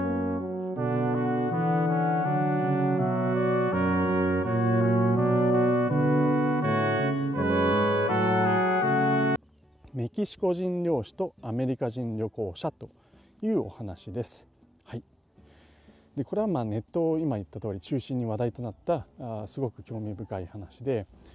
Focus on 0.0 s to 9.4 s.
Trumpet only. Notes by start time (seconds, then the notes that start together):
Already playing: C#4
0.77 D4
1.15 F#4
1.52 B3
1.88 C#4
2.26 D4
3.00 F#4
3.73 A#4
4.45 F#4
4.82 C#4
5.17 D4
5.53 F#4
5.91 F#4
6.62 F#4
7.35 B4
8.09 A4
8.45 G#4
8.83 F#4